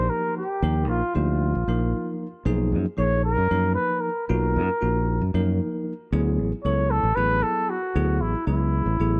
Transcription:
Already playing: F3 A#3 D#4 G4 C5
0.10 A#4
0.37 G4
0.62 D#2 F3 A#3 D#4 A#4
0.88 A#1 F4
1.15 D2 F3 A#3 D#4 F4 G4
1.55 A#1
1.68 A#1 F3 A#3 D#4 A#4
2.45 B1 F3 A#3 D#4 G#4
2.72 F#2
2.97 A#1 F3 A#3 D#4 G#4 C#5
3.24 A#4
3.38 F#2
3.51 F#2 F3 A#3 D#4 A#4
3.75 B4
4.01 A#4
4.28 B1 A#3 D#4 F4 F#4 A#4
4.56 F#2
4.81 A#1 A#3 D#4 F4 F#4
5.21 F#2
5.34 F#2 F3 A#3 D#4 A#4
6.12 D2 F#3 B3 E4 G#4
6.39 A1
6.64 C#2 F#3 B3 E4 A4 C#5
6.91 A4
7.03 A1
7.16 A1 F#3 B3 E4 G#4 B4
7.43 A4
7.70 F#4
7.95 D2 F#3 B3 E4 G#4
8.21 A1 E4
8.47 C#2 F#3 B3 E4 G#4
8.86 A1
9.00 A1 F#3 B3 E4 G#4

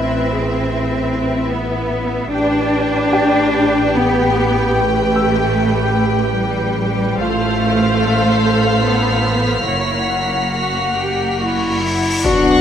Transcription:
Already playing: A1 C4 E4 B4 E5 B5 C6 F#6
0.33 G#4
1.51 B3
2.32 A1 D4 G4 B4 G5
3.12 G4 G5
3.94 B3
4.75 A3
5.16 E6
6.37 G3
7.19 A1 A3 F4 A4 C5 F5 F6
8.03 B6
8.84 B3
9.67 F#1 A#3 E4 C#5 F#5, cymbal swell
10.10 F#5
10.52 F#4
10.96 G4
11.40 E4 F#4
11.81 E4
12.23 B1 B2 B3 D4 F#4 D5 F#5 C#6 B6 C7, impact

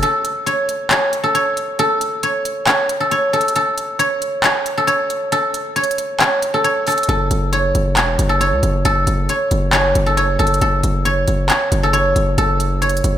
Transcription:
Already playing: C#5
0.03 A4, closed hi-hat
0.25 closed hi-hat
0.46 C#5, closed hi-hat
0.69 closed hi-hat
0.90 C#5, clap, closed hi-hat
1.13 closed hi-hat
1.24 A4
1.35 C#5, closed hi-hat
1.57 closed hi-hat
1.79 A4, closed hi-hat
2.01 closed hi-hat
2.23 C#5, closed hi-hat
2.45 closed hi-hat
2.67 C#5, clap, closed hi-hat
2.89 closed hi-hat
3.00 A4
3.11 C#5, closed hi-hat
3.33 A4, closed hi-hat
3.41 closed hi-hat
3.48 closed hi-hat
3.56 A4, closed hi-hat
3.78 closed hi-hat
3.99 C#5, closed hi-hat
4.22 closed hi-hat
4.44 C#5, clap, closed hi-hat
4.66 closed hi-hat
4.78 A4
4.87 C#5, closed hi-hat
5.10 closed hi-hat
5.32 A4, closed hi-hat
5.54 closed hi-hat
5.76 C#5, closed hi-hat
5.84 closed hi-hat
5.91 closed hi-hat
5.98 closed hi-hat
6.20 C#5, clap, closed hi-hat
6.42 closed hi-hat
6.54 A4
6.64 C#5, closed hi-hat
6.87 A4, closed hi-hat, open hi-hat
6.92 closed hi-hat
6.98 closed hi-hat
7.03 closed hi-hat
7.09 F#1 A4, closed hi-hat
7.31 F#1, closed hi-hat
7.53 C#5, closed hi-hat
7.75 F#1, closed hi-hat
7.97 E1 C#5, clap, closed hi-hat
8.19 F#1, closed hi-hat
8.29 A4
8.41 C#5, closed hi-hat
8.52 C#2
8.63 F#1, closed hi-hat
8.85 F#1 A4, closed hi-hat
9.07 F#1, closed hi-hat
9.29 C#5, closed hi-hat
9.51 F#1, closed hi-hat
9.73 C#5, clap, closed hi-hat
9.95 F#1, closed hi-hat
10.06 A4
10.17 C#5, closed hi-hat
10.39 F#1 A4, closed hi-hat
10.47 closed hi-hat
10.54 closed hi-hat
10.61 F#1 A4, closed hi-hat
10.83 F#1, closed hi-hat
11.05 C#5, closed hi-hat
11.28 F#1, closed hi-hat
11.50 C#5, clap, closed hi-hat
11.72 F#1, closed hi-hat
11.83 A4
11.93 C#5, closed hi-hat
12.16 F#1, closed hi-hat
12.38 F#1 A4, closed hi-hat
12.60 closed hi-hat
12.82 C#5, closed hi-hat
12.89 closed hi-hat
12.97 closed hi-hat
13.04 F#1, closed hi-hat

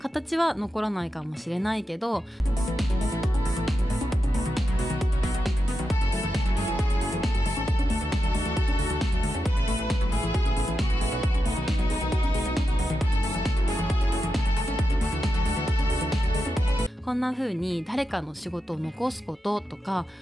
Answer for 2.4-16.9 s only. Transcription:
Already playing: B3 E4 A4
2.46 A1 C#4, closed hi-hat
2.57 A1 A3, open hi-hat
2.68 A1 E3, closed hi-hat
2.79 C#3, kick, snare, closed hi-hat
2.90 A1 F#3, closed hi-hat
3.01 A1 G#3, open hi-hat
3.12 A1 E3, closed hi-hat
3.23 F#4, kick, closed hi-hat
3.34 A1 C#4, closed hi-hat
3.45 A1 C#3, open hi-hat
3.57 A1 E3, closed hi-hat
3.68 C#3, kick, snare, closed hi-hat
3.79 A1 F#3, closed hi-hat
3.90 A1 G#3, open hi-hat
4.01 B1 C#4, closed hi-hat
4.12 F#3 D#4 F#4, kick, closed hi-hat
4.23 B1 C#4, closed hi-hat
4.34 B1 A3, open hi-hat
4.46 B1 D#3, closed hi-hat
4.57 C#3, kick, snare, closed hi-hat
4.68 B1 F#3, closed hi-hat
4.79 B1 G#3, open hi-hat
4.90 B1 D#3, closed hi-hat
5.01 F#4, kick, closed hi-hat
5.12 B1 C#4, closed hi-hat
5.23 B1 F#3, kick, open hi-hat
5.34 B1 F#3, closed hi-hat
5.46 F#4, kick, snare, closed hi-hat
5.57 F#1 F#3, closed hi-hat
5.68 F#1 B3, open hi-hat
5.79 B1 D#3, closed hi-hat
5.90 F#3 A3 C#4 E4 A4 G#5, kick, closed hi-hat
6.01 F#1 C#4, closed hi-hat
6.12 F#1 A3, open hi-hat
6.23 F#1 E3, closed hi-hat
6.35 C#3, kick, snare, closed hi-hat
6.46 F#1 F#3, closed hi-hat
6.57 F#1 G#3 G#4, open hi-hat
6.68 F#1 E3, closed hi-hat
6.79 F#4, kick, closed hi-hat
6.90 F#1 C#4, closed hi-hat
7.01 F#1 C#3, open hi-hat
7.12 F#1 E3, closed hi-hat
7.23 C#3 A4, kick, snare, closed hi-hat
7.35 F#1 F#3, closed hi-hat
7.46 F#1 G#3, open hi-hat
7.57 G#1 C#4, closed hi-hat
7.68 F#3 A3 D4 F#4, kick, closed hi-hat
7.79 D2 C#4, closed hi-hat
7.90 D2 A3 A4, open hi-hat
8.01 D2 E3, closed hi-hat
8.12 C#3, kick, snare, closed hi-hat
8.23 D2 F#3, closed hi-hat
8.34 D2 G#3, open hi-hat
8.46 D2 E3, closed hi-hat
8.57 F#4, kick, closed hi-hat
8.68 D2 C#4, closed hi-hat
8.79 D2 C#3, open hi-hat
8.90 D2 E3, closed hi-hat
9.01 C#3, kick, snare, closed hi-hat
9.12 D2 F#3, closed hi-hat
9.23 D2 G#3, open hi-hat
9.34 E2 C#4, closed hi-hat
9.45 F#3 B3 E4 B4, kick, closed hi-hat
9.57 A1 C#4, closed hi-hat
9.68 A1 A3, open hi-hat
9.79 A1 E3, closed hi-hat
9.90 C#3, kick, snare, closed hi-hat
10.01 A1 F#3, closed hi-hat
10.12 A1 G#3 G#4, open hi-hat
10.23 A1 E3, closed hi-hat
10.34 F#4, kick, closed hi-hat
10.46 A1 C#4, closed hi-hat
10.57 A1 C#3, open hi-hat
10.68 A1 E3, closed hi-hat
10.79 C#3 F#4, kick, snare, closed hi-hat
10.90 A1 F#3, closed hi-hat
11.01 A1 G#3, open hi-hat
11.12 B1 C#4, closed hi-hat
11.23 F#3 D#4, kick, closed hi-hat
11.34 B1 C#4, closed hi-hat
11.45 B1 A3 D#4, open hi-hat
11.57 B1 D#3, closed hi-hat
11.68 C#3, kick, snare, closed hi-hat
11.79 B1 F#3, closed hi-hat
11.90 B1 G#3, open hi-hat
12.01 B1 D#3, closed hi-hat
12.12 F#4, kick, closed hi-hat
12.23 B1 C#4, closed hi-hat
12.34 B1 G#3, open hi-hat
12.45 B1 F#3, closed hi-hat
12.57 C#4, kick, snare, closed hi-hat
12.68 B1 F#4, closed hi-hat
12.79 C#2 F#3, open hi-hat
12.90 B1 D#3, closed hi-hat
13.01 F#3 A3 C#4 E4 A4 G#5, kick, closed hi-hat
13.12 F#1 C#4, closed hi-hat
13.23 F#1 A3, open hi-hat
13.34 F#1 E3, closed hi-hat
13.45 C#3, kick, snare, closed hi-hat
13.57 F#1 F#3, closed hi-hat
13.68 F#1 G#3 G#4, open hi-hat
13.79 F#1 E3, closed hi-hat
13.90 F#4, kick, closed hi-hat
14.01 F#1 C#4, closed hi-hat
14.12 F#1 C#3, open hi-hat
14.23 F#1 E3, closed hi-hat
14.34 C#3 A4, kick, snare, closed hi-hat
14.46 F#1 F#3, closed hi-hat
14.57 F#1 G#3, open hi-hat
14.68 G#1 C#4, closed hi-hat
14.79 F#3 A3 D4 F#4, kick, closed hi-hat
14.90 D2 C#4, closed hi-hat
15.01 D2 A3 A4, open hi-hat
15.12 D2 E3, closed hi-hat
15.23 C#3, kick, snare, closed hi-hat
15.34 D2 F#3, closed hi-hat
15.45 D2 G#3, open hi-hat
15.57 D2 E3, closed hi-hat
15.68 F#4, kick, closed hi-hat
15.79 D2 C#4, closed hi-hat
15.90 D2 C#3, open hi-hat
16.01 D2 E3, closed hi-hat
16.12 C#3, kick, snare, closed hi-hat
16.23 D2 F#3, closed hi-hat
16.34 D2 G#3, open hi-hat
16.46 E2 C#4, closed hi-hat
16.57 F#3 B3 E4 B4, kick, closed hi-hat
16.68 A1 C#4, closed hi-hat
16.79 A1 A3, open hi-hat

